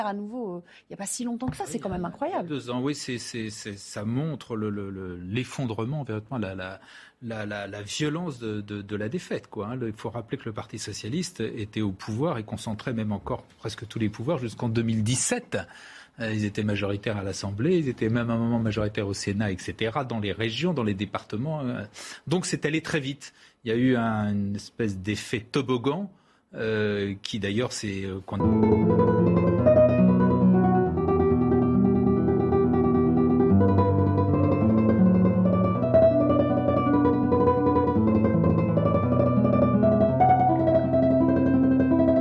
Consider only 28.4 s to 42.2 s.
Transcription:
\new Staff \with { instrumentName = "Nylon-string guitar" } { \time 6/8 \key e \minor \tempo 4. = 53 << { r32 a'32 a'32 a'32 r32 b'32 b'32 b'32 r32 c''32 c''32 c''32 r32 dis''32 dis''32 dis''32 r32 b'32 b'32 b'32 r32 fis'32 fis'32 fis'32 | r32 g'32 g'32 g'32 r32 g'32 g'32 g'32 r32 g'32 g'32 g'32 r32 g'32 g'32 g'32 r32 g'32 g'32 g'32 r32 g'32 g'32 g'32 | \key b \phrygian r32 b'32 b'32 b'32 r32 b'32 b'32 b'32 r32 c''32 c''32 c''32 r32 c''32 c''32 c''32 r32 c''32 c''32 c''32 r32 d''32 d''32 d''32 | r32 e''32 e''32 e''32 r32 d''32 d''32 d''32 r32 d''32 d''32 d''32 r32 b'32 b'32 b'32 r32 b'32 b'32 b'32 r32 b'32 b'32 b'32 |
r32 c''32 c''32 c''32 r32 c''32 c''32 c''32 r32 d''32 d''32 d''32 r32 d''32 d''32 d''32 r32 d''32 d''32 d''32 r32 e''32 e''32 e''32 | r32 fis''32 fis''32 fis''32 r32 e''32 e''32 e''32 r32 e''32 e''32 e''32 r32 c''32 c''32 c''32 r32 c''32 c''32 c''32 r32 e''32 e''32 e''32 | } \\ { a,8 f8 f8 b,8 fis8 fis8 | e,8 b,8 g8 e8 b,8 e8 | g,8 d8 d8 a,8 fis8 fis8 | b,8 d'8 b8 d'8 b8 d'8 |
a,8 e8 e8 b,8 gis8 gis8 | c8 e'8 c'8 e'8 c'8 e'8 | } >> }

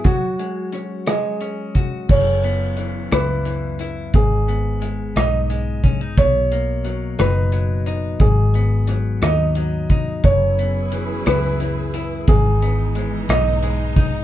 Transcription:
<<
  \new Staff \with { instrumentName = "Grand piano" } { \time 6/8 \key fis \mixolydian \tempo 4. = 59 fis'4. <gis' dis''>4. | cis''4. b'4. | gis'4. dis''4. | cis''4. b'4. |
gis'4. dis''4. | cis''4. b'4. | gis'4. dis''4. | }
  \new Staff \with { instrumentName = "String section" } { \time 6/8 \key fis \mixolydian r2. | r2. | r2. | r2. |
r2. | <fis cis' e' gis' b'>2. | <e gis dis'>2. | }
  \new Staff \with { instrumentName = "Clean electric guitar" } { \time 6/8 \key fis \mixolydian <fis fis'>8 gis8 cis'8 gis8 cis'8 fis'8 | fis,8 b8 e8 e'8 e8 e'8 | gis,8 b8 gis8 dis'8 gis8 cis'16 dis'16 | b,8 ais8 fis8 dis'8 fis8 dis'8 |
gis,8 b8 fis8 dis'8 fis8 dis'8 | fis,8 b8 e8 e'8 e8 e'8 | gis,8 b8 gis8 dis'8 gis8 dis'8 | }
  \new Staff \with { instrumentName = "Fingered electric bass" } { \clef bass \time 6/8 \key fis \mixolydian r2. | fis,,4. cis,4. | gis,,4. b,,4. | b,,4. fis,,4. |
gis,,4. dis,4. | fis,,4. cis,4. | gis,,4. b,,4. | }
  \new DrumStaff \with { instrumentName = "Drums" } \drummode { \time 6/8 <hh bd>8 hh8 <hh ss>8 <hh ss>8 hh8 <hh bd>8 | <cymc bd>8 hh8 hh8 <hh ss>8 hh8 hh8 | <hh bd>8 hh8 hh8 <hh ss>8 hh8 <hh bd>8 | <hh bd>8 hh8 hh8 <hh ss>8 hh8 hh8 |
<hh bd>8 hh8 <hh ss>8 <hh ss>8 hh8 <hh bd>8 | <hh bd>8 hh8 hh8 <hh ss>8 hh8 hh8 | <hh bd>8 hh8 hh8 <hh ss>8 hh8 <hh bd>8 | }
>>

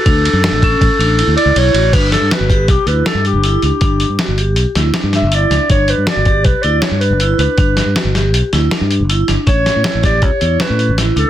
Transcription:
<<
  \new Staff \with { instrumentName = "Clarinet" } { \time 5/4 \key g \lydian \tempo 4 = 159 a'2.~ a'8 d''8 cis''4 | b'8 a'8 b'4 g'8 b'8 a'8 g'4 g'8~ | g'4. r2 e''8 d''4 | cis''8 b'8 d''4 b'8 d''8 cis''8 b'4 b'8~ |
b'4. r2. r8 | cis''4. d''8 cis''4 b'4 r8 a'8 | }
  \new Staff \with { instrumentName = "Vibraphone" } { \time 5/4 \key g \lydian d'4 d'8 cis'4 d'8 e'4 e'8 fis'8 | d'4 fis'8 g'4 e'8 d'4 e'8 d'8 | d'4 fis'8 g'4 e'8 d'4 e'8 d'8 | d'4 fis'8 g'4 e'8 d'4 e'8 d'8 |
d'4 fis'8 g'4 e'8 d'4 e'8 d'8 | cis'4 e'8 g'4 e'8 cis'4 e'8 d'8 | }
  \new Staff \with { instrumentName = "Fingered electric bass" } { \clef bass \time 5/4 \key g \lydian d,8. fis,8 a,,8. a,,16 r16 a,,8. d,16 r16 cis,16 b,,8 a,,8 | g,,8. g,16 r16 g,,8. b,,16 r16 d,8 r16 g,8 g,,8. cis,16 r16 | g,,8. g,16 r16 g,,8. b,,16 r16 d,8 r16 g,8 g,,8. cis,16 r16 | g,,8. g,16 r16 g,,8. b,,16 r16 d,8 r16 g,8 g,,8. cis,16 r16 |
g,,8. g,16 r16 g,,8. b,,16 r16 d,8 r16 g,8 g,,8. g,,16 r16 | a,,8. a,16 r16 a,,8. cis,16 r16 e,8 r16 a,8 a,,8. cis,16 r16 | }
  \new DrumStaff \with { instrumentName = "Drums" } \drummode { \time 5/4 <bd cymr>8 cymr8 <cymr sn>8 <bd cymr>8 <bd cymr>8 cymr8 cymr8 cymr8 cymr8 cymr8 | <cymc hh bd>8 <hh sn>8 <hh sn>8 <hh bd>8 <hh bd>8 hh8 <hh sn>8 hh8 hh8 hh8 | <hh bd>8 hh8 <hh sn>8 hh8 hh8 <hh sn>8 <hh sn>8 <hh sn>8 hh8 <hh sn>8 | <hh bd>8 hh8 <hh sn>8 <hh bd>8 <hh bd>8 hh8 <hh sn>8 hh8 hh8 hh8 |
<hh bd>8 <hh sn>8 <hh sn>8 <hh sn>8 hh8 <hh sn>8 <hh sn>8 hh8 hh8 <hh sn>8 | <hh bd>8 <hh sn>8 <hh sn>8 <hh bd sn>8 <hh bd>8 hh8 <hh sn>8 hh8 <hh sn>8 hh8 | }
>>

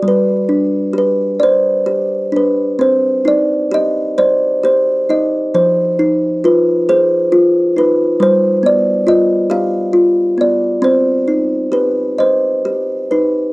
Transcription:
\new Staff \with { instrumentName = "Kalimba" } { \time 6/8 \key c \minor \tempo 4. = 44 << { b'4 b'8 c''4 b'8 | c''8 d''8 ees''8 d''8 c''8 ees''8 | c''4 b'8 c''4 b'8 | c''8 d''8 ees''8 f''4 d''8 |
c''4 b'8 c''4 b'8 | } \\ { g8 d'8 g'8 d''8 g'8 d'8 | c'8 ees'8 g'8 c''8 g'8 ees'8 | f8 ees'8 f'8 aes'8 f'8 ees'8 | g8 b8 f'8 g'8 f'8 b8 |
c'8 ees'8 g'8 ees''8 g'8 ees'8 | } >> }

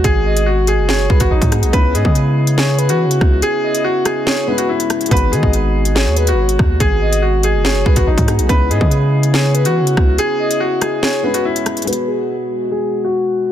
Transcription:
<<
  \new Staff \with { instrumentName = "Soft synth lead" } { \time 4/4 \key gis \minor \tempo 4 = 142 r8 dis''8 r4 cis''8 b'8 r4 | r8 dis''8 r4 cis''8 b'8 r4 | r8 dis''8 r4 cis''8 b'8 r4 | r8 dis''8 r4 cis''8 b'8 r4 |
r8 dis''8 r4 cis''8 b'8 r4 | r8 dis''8 r4 cis''8 b'8 r4 | r8 dis''8 r4 cis''8 b'8 r4 | r1 | }
  \new Staff \with { instrumentName = "Grand piano" } { \time 4/4 \key gis \minor gis'4 fis'8 gis'8 gis'8. fis'16 dis'4 | b'8 gis'4. gis'8. fis'4~ fis'16 | gis'4 fis'8 gis'8 gis'8. fis'16 e'4 | b'8 gis'4. gis'8. fis'4~ fis'16 |
gis'4 fis'8 gis'8 gis'8. fis'16 dis'4 | b'8 gis'4. gis'8. fis'4~ fis'16 | gis'4 fis'8 gis'8 gis'8. fis'16 e'4 | b'8 gis'4. gis'8. fis'4~ fis'16 | }
  \new Staff \with { instrumentName = "Felt piano" } { \time 4/4 \key gis \minor <gis b dis' fis'>2.~ <gis b dis' fis'>8 <gis b dis' gis'>8 | <gis b cis' e'>1~ | <gis b cis' e'>2~ <gis b cis' e'>8 <gis b cis' e'>4. | <gis b dis' fis'>1~ |
<gis b dis' fis'>2.~ <gis b dis' fis'>8 <gis b dis' gis'>8 | <gis b cis' e'>1~ | <gis b cis' e'>2~ <gis b cis' e'>8 <gis b cis' e'>4. | <gis b fis'>1 | }
  \new Staff \with { instrumentName = "French horn section" } { \clef bass \time 4/4 \key gis \minor <b, gis fis'>1 | <cis b e'>1~ | <cis b e'>1 | <b, gis fis'>1~ |
<b, gis fis'>1 | <cis b e'>1~ | <cis b e'>1 | <b, gis fis'>1 | }
  \new Staff \with { instrumentName = "808-style bass" } { \clef bass \time 4/4 \key gis \minor gis,,4.~ gis,,16 fis,,8. b,,16 gis,,16 gis,,16 gis,8 b,,16 | cis,8 gis,16 cis2 e16. cis16. cis,8 | r1 | gis,,8 dis16 gis,,4. dis,8~ dis,32 gis,,8~ gis,,32 dis,8 |
gis,,4.~ gis,,16 fis,,8. b,,16 gis,,16 gis,,16 gis,8 b,,16 | cis,8 gis,16 cis2 e16. cis16. cis,8 | r1 | r1 | }
  \new DrumStaff \with { instrumentName = "Drums" } \drummode { \time 4/4 <hh bd>8. hh16 r8 hh8 sn8 bd16 <hh bd>16 r16 <hh bd>16 <hh ss>16 hh16 | <hh bd>8 hh16 bd16 hh8. hh16 sn8 hh16 hh16 r16 hh16 <bd ss>8 | hh8. hh16 r8 <hh ss>8 sn8. hh16 r16 hh16 <hh ss>16 hh32 hh32 | <hh bd>32 hh16. hh16 bd16 hh8. hh16 sn8 hh16 hh16 r16 hh16 <bd ss>8 |
<hh bd>8. hh16 r8 hh8 sn8 bd16 <hh bd>16 r16 <hh bd>16 <hh ss>16 hh16 | <hh bd>8 hh16 bd16 hh8. hh16 sn8 hh16 hh16 r16 hh16 <bd ss>8 | hh8. hh16 r8 <hh ss>8 sn8. hh16 r16 hh16 <hh ss>16 hh32 hh32 | hh32 hh8. r32 r4 r4 r4 | }
>>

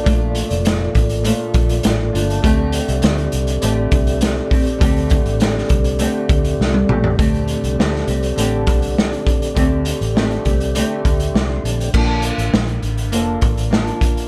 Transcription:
<<
  \new Staff \with { instrumentName = "Tonewheel organ" } { \time 4/4 \key d \phrygian \tempo 4 = 101 << { r1 | r1 | r1 | r1 |
r2. d'''16 c'''16 a''16 g''16~ | g''16 r2. r8. | } \\ { <bes f' a' d''>1 | <c' g' a' d''>1~ | <c' g' a' d''>1 | <c' g' a' d''>1~ |
<c' g' a' d''>1 | r1 | } >> }
  \new Staff \with { instrumentName = "Nylon-string guitar" } { \time 4/4 \key d \phrygian <bes, a d' f'>2 <bes, a d' f'>4. <a d' f'>8 | <d a c' g'>2 <d a c' g'>4. <a c' g'>8 | <d a c' g'>2 <d a c' g'>4. <a c' g'>8 | <d a c' g'>4 <d a c' g'>8 <a c' g'>8 <d a c' g'>2 |
<d a c' g'>4 <d a c' g'>8 <a c' g'>8 <d a c' g'>2 | <bes d' f' a'>2 <bes d' f' a'>4 <bes d' f' a'>4 | }
  \new Staff \with { instrumentName = "Fingered electric bass" } { \clef bass \time 4/4 \key d \phrygian bes,,8. f,,8. a,,8. r16 bes,,8 a,,8 g,,8 | d,8. c,16 d,8 c,8 a,,8 c,4 r8 | d,8. a,,8. c,8. r16 d,8 c,8 bes,,8 | d,8. c,16 d,8 c,8 a,,8 c,4 r8 |
d,8. a,,8. c,8. r16 d,8 c,8 bes,,8 | bes,,8. a,,16 bes,,8 a,,8 f,,8 a,,4 r8 | }
  \new DrumStaff \with { instrumentName = "Drums" } \drummode { \time 4/4 <hh bd>8 hh16 hh16 <hh sn>8 <hh bd>16 hh16 hh8 <hh bd>16 hh16 <hh sn>8 hh16 hh16 | <hh bd>8 hh16 hh16 <hh sn>16 hh16 hh16 hh16 hh8 <hh bd>16 hh16 <hh sn>8 <hho bd>16 hh16 | <hh bd>16 hh16 <hh bd>16 hh16 <hh sn>16 sn16 <hh bd>16 hh16 hh8 <hh bd>16 hh16 sn16 tommh16 toml16 tomfh16 | <hh bd>16 hh16 hh16 hh16 sn16 sn16 hh16 hh16 hh8 <hh bd>16 hh16 sn16 hh16 <hh bd>16 hh16 |
<hh bd>8 hh16 hh16 sn16 hh16 <hh bd>16 hh16 hh8 <hh bd>16 hh16 sn8 hh16 hh16 | <cymc bd>8 hh16 hh16 sn16 hh16 hh16 hh16 hh8 <hh bd>16 hh16 sn16 hh16 <hh bd>16 hh16 | }
>>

